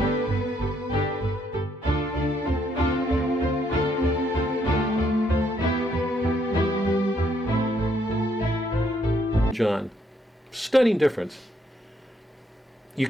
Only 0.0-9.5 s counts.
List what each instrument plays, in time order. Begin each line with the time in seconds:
Already playing: cello section B3, french horn section A4 B4
0.00 viola section D4 A4, violin section G4 B4
0.29 double bass section G1, viola section A4, violin section B4
0.60 double bass section G1, viola section G4 A4, violin section A4
0.91 double bass section G1, viola section D4 A4, violin section G4
1.22 double bass section G1, viola section A4, violin section B4
1.53 double bass section G1, viola section G4 A4, violin section A4
1.84 double bass section D2, viola section D4 F4, cello section D4, french horn section F4 A4, violin section A4
2.15 double bass section D2, viola section F4 A4, violin section D5
2.46 double bass section D2, cello section C4, viola section F4, violin section C5
2.75 double bass section D2, viola section D4 F4, violin section F4 A4
3.08 double bass section D2, viola section F4 A4, violin section D5
3.40 double bass section D2, viola section F4, violin section C5
3.71 double bass section D2, cello section C4, viola section D4 F4, violin section A4
4.03 double bass section D2, viola section F4 A4, violin section D5
4.34 double bass section D2, viola section F4, violin section C5
4.66 double bass section D2, cello section A3, viola section D4 F4, violin section G4 A4
4.97 double bass section D2, viola section F4 A4, violin section F4 D5
5.29 double bass section D2, viola section F4, violin section A4 C5
5.60 double bass section E2, cello section B3, viola section B3 G4, violin section E4 G4, french horn section G4 B4
5.91 double bass section E2, viola section G4, violin section B4
6.23 double bass section E2, viola section E4 G4, violin section G4
6.53 double bass section E2, cello section G3, viola section B3 G4, violin section E4
6.85 double bass section E2, viola section G4, violin section B4
7.16 double bass section E2, cello section B3, viola section E4 G4, violin section G4
7.47 double bass section A1, cello section A3, viola section C4 E4, violin section E4 A4, french horn section E4 C5
7.79 double bass section A1, viola section E4 A4, violin section C5
8.09 double bass section A1, viola section E4, french horn section F4, violin section A4
8.40 double bass section A1, french horn section E4, violin section E4, viola section E4
8.72 double bass section A1, viola section F4, violin section C5
9.03 double bass section A1, viola section G4, violin section A4
9.33 double bass section A1, tuba A1, cello section A2, french horn section C4, string section C4 A4 E5 A5, viola section C4, violin section C5 E5, taiko, impact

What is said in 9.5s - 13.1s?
John. Stunning difference. You